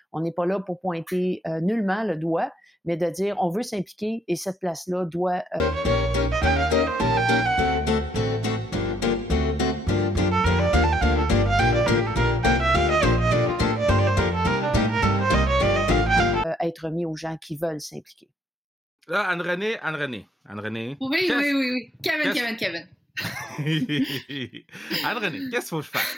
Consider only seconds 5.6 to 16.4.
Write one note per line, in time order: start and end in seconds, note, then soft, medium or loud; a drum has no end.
5.60 5.73 D#2 medium
5.60 5.72 C5 medium
5.74 5.85 C#5 medium
5.85 6.31 A#1 medium
5.85 6.03 D#3 medium
5.85 6.03 A#3 medium
5.85 6.04 C#4 medium
5.85 6.04 G4 medium
5.85 6.04 A#4 medium
5.85 6.12 C#5 medium
6.14 6.24 D#3 medium
6.14 6.24 A#3 medium
6.14 6.24 C#4 medium
6.14 6.24 G4 medium
6.14 6.24 A#4 medium
6.32 6.42 D#5 medium
6.42 6.88 D#2 medium
6.42 6.61 D#3 medium
6.42 6.61 A#3 medium
6.42 6.61 C#4 medium
6.42 6.61 G4 medium
6.42 6.61 A#4 medium
6.42 6.57 G5 medium
6.58 6.70 F5 medium
6.71 6.81 D#3 medium
6.71 6.81 A#3 medium
6.71 6.81 C#4 medium
6.71 6.81 G4 medium
6.71 6.82 A#4 medium
6.71 6.89 D#5 medium
6.87 7.02 C5 medium
7.00 7.46 A#1 medium
7.00 7.18 D#3 medium
7.00 7.18 A#3 medium
7.00 7.18 C#4 medium
7.00 7.19 G4 medium
7.00 7.19 A#4 medium
7.00 7.18 A5 medium
7.17 7.47 G5 loud
7.29 7.39 D#3 medium
7.29 7.39 A#3 medium
7.29 7.39 C#4 medium
7.29 7.39 G4 medium
7.29 7.39 A#4 medium
7.46 7.74 F#5 medium
7.58 8.04 D2 medium
7.58 7.76 D3 medium
7.58 7.77 A3 medium
7.58 7.77 C4 medium
7.58 7.77 F#4 medium
7.58 7.77 A4 medium
7.87 7.97 D3 medium
7.87 7.97 A3 medium
7.87 7.97 C4 medium
7.87 7.97 F#4 medium
7.87 7.97 A4 medium
8.14 8.60 A1 medium
8.14 8.34 D3 medium
8.14 8.34 A3 medium
8.14 8.34 C4 medium
8.14 8.34 F#4 medium
8.14 8.34 A4 medium
8.44 8.54 D3 medium
8.44 8.54 A3 medium
8.44 8.54 C4 medium
8.44 8.54 F#4 medium
8.44 8.54 A4 medium
8.72 9.18 G1 medium
8.72 8.91 D3 medium
8.72 8.91 F3 medium
8.72 8.91 A#3 medium
8.72 8.91 D4 medium
8.72 8.92 G4 medium
9.02 9.12 D3 medium
9.02 9.12 F3 medium
9.02 9.12 A#3 medium
9.02 9.12 D4 medium
9.02 9.12 G4 medium
9.30 9.76 D2 medium
9.30 9.48 D3 medium
9.30 9.49 A3 medium
9.30 9.49 C4 medium
9.30 9.49 F#4 medium
9.30 9.49 A4 medium
9.59 9.69 D3 medium
9.59 9.69 A3 medium
9.59 9.70 C4 medium
9.59 9.69 F#4 medium
9.59 9.70 A4 medium
9.87 10.14 G2 medium
9.87 10.06 D3 medium
9.87 10.07 F3 medium
9.87 10.07 A#3 medium
9.87 10.07 D4 medium
9.87 10.07 G4 medium
10.15 10.43 F#2 medium
10.15 10.27 D3 medium
10.15 10.27 F3 medium
10.15 10.27 A#3 medium
10.15 10.27 D4 medium
10.15 10.27 G4 medium
10.32 10.46 A4 medium
10.44 10.72 F2 medium
10.44 10.64 D3 medium
10.44 10.64 F3 medium
10.44 10.64 A#3 medium
10.44 10.65 D4 medium
10.44 10.65 G4 medium
10.44 10.60 A#4 medium
10.59 10.75 D5 medium
10.73 11.01 D#2 medium
10.73 10.83 D3 medium
10.73 10.84 F3 medium
10.73 10.84 A#3 medium
10.73 10.84 D4 medium
10.73 10.84 G4 medium
10.73 10.85 F5 medium
10.84 10.94 A5 medium
10.93 11.02 G5 medium
11.01 11.29 D2 medium
11.01 11.21 D3 medium
11.01 11.21 F3 medium
11.01 11.21 A#3 medium
11.01 11.21 D4 medium
11.01 11.21 G4 medium
11.01 11.17 F5 medium
11.18 11.31 A4 soft
11.29 11.58 G1 medium
11.29 11.40 D3 medium
11.29 11.40 F3 medium
11.29 11.41 A#3 medium
11.29 11.41 D4 medium
11.29 11.41 G4 loud
11.29 11.46 D5 medium
11.48 11.61 F5 loud
11.59 11.86 A#1 medium
11.59 11.78 D3 medium
11.59 11.78 F3 medium
11.59 11.78 A#3 medium
11.59 11.78 D4 medium
11.59 11.78 G4 medium
11.59 11.74 G5 loud
11.74 11.88 D5 medium
11.86 12.15 A1 medium
11.86 11.98 D3 medium
11.86 11.99 F3 medium
11.86 11.98 A#3 medium
11.86 11.98 D4 loud
11.86 11.99 G4 medium
11.86 11.98 A#4 medium
11.97 12.08 G4 medium
12.07 12.16 A4 medium
12.16 12.44 A#1 medium
12.16 12.35 D3 medium
12.16 12.35 F3 medium
12.16 12.35 A#3 medium
12.16 12.35 D4 medium
12.16 12.36 G4 medium
12.16 12.27 A#4 medium
12.44 12.73 C2 medium
12.44 12.55 D3 medium
12.44 12.55 F3 medium
12.44 12.55 A#3 medium
12.44 12.56 D4 loud
12.44 12.56 G4 loud
12.44 12.60 G5 medium
12.62 12.77 E5 medium
12.74 13.02 D2 medium
12.74 12.93 D3 medium
12.74 12.93 F3 medium
12.74 12.93 A#3 medium
12.74 12.93 D4 medium
12.74 12.93 G4 medium
12.74 12.90 F5 loud
12.91 13.05 D#5 medium
13.03 13.31 A#1 medium
13.03 13.13 D3 medium
13.03 13.13 F3 medium
13.03 13.13 A#3 medium
13.03 13.13 D4 medium
13.03 13.13 G4 medium
13.03 13.19 C5 medium
13.20 13.33 D#5 loud
13.31 13.47 A#2 medium
13.31 13.50 D3 medium
13.31 13.50 F3 medium
13.31 13.50 A#3 medium
13.31 13.50 D4 medium
13.31 13.51 G4 medium
13.31 13.48 D5 medium
13.48 13.63 F4 soft
13.48 muted upright bass stroke soft
13.59 13.88 A2 medium
13.59 13.70 D3 medium
13.59 13.70 F3 medium
13.59 13.70 A#3 medium
13.59 13.70 D4 loud
13.59 13.70 G4 loud
13.59 13.77 A4 medium
13.78 13.91 D5 loud
13.88 14.16 G2 medium
13.88 14.07 D3 medium
13.88 14.07 F3 medium
13.88 14.07 A#3 medium
13.88 14.07 D4 medium
13.88 14.07 G4 medium
13.88 14.00 C5 medium
13.99 14.08 D5 loud
14.07 14.20 C5 medium
14.17 14.44 F2 medium
14.17 14.27 D3 medium
14.17 14.27 F3 medium
14.17 14.27 A#3 medium
14.17 14.27 D4 medium
14.17 14.28 G4 loud
14.17 14.33 A#4 medium
14.34 14.48 A4 medium
14.45 14.64 C3 medium
14.45 14.73 C3 medium
14.45 14.64 G3 medium
14.45 14.64 A#3 medium
14.45 14.64 D#4 medium
14.45 14.64 G4 medium
14.45 14.62 A#4 medium
14.63 14.79 D4 medium
14.73 15.02 A2 medium
14.73 14.85 C3 medium
14.73 14.85 G3 medium
14.73 14.85 A#3 medium
14.73 14.85 D#4 medium
14.73 14.85 G4 medium
14.73 14.89 G4 medium
14.90 15.04 A#4 loud
15.02 15.30 G2 medium
15.02 15.21 C3 medium
15.02 15.22 G3 medium
15.02 15.21 A#3 medium
15.02 15.22 D#4 medium
15.02 15.22 G4 medium
15.02 15.19 A4 medium
15.20 15.35 C5 medium
15.30 15.59 C2 medium
15.30 15.41 C3 medium
15.30 15.41 G3 medium
15.30 15.41 A#3 medium
15.30 15.41 D#4 loud
15.30 15.41 G4 medium
15.30 15.48 D#5 medium
15.48 15.64 C#5 medium
15.60 15.88 G1 medium
15.60 15.78 D3 medium
15.60 15.79 F3 medium
15.60 15.79 A#3 medium
15.60 15.79 D4 medium
15.60 15.79 G4 medium
15.60 15.77 D5 medium
15.76 15.93 D#5 medium
15.88 16.16 A1 medium
15.88 15.99 D3 medium
15.88 15.99 F3 medium
15.88 15.99 A#3 medium
15.88 15.99 D4 medium
15.88 15.99 G4 medium
15.88 16.06 F5 medium
16.08 16.21 G5 loud
16.17 16.44 G1 medium
16.17 16.36 D3 medium
16.17 16.36 F3 medium
16.17 16.36 A#3 medium
16.17 16.36 D4 medium
16.17 16.36 G4 medium
16.17 16.35 F5 medium
16.35 16.44 A4 medium